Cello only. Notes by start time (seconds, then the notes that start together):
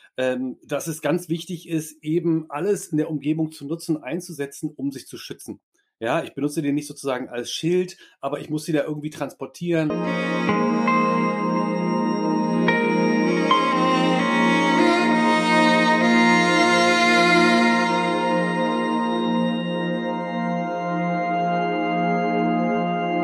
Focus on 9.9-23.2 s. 10.04 C#4
10.53 A#3
12.35 G#3
13.26 C#4
13.73 C4
14.19 C#4
14.80 F4
15.02 F4
15.11 D#4
16.01 F4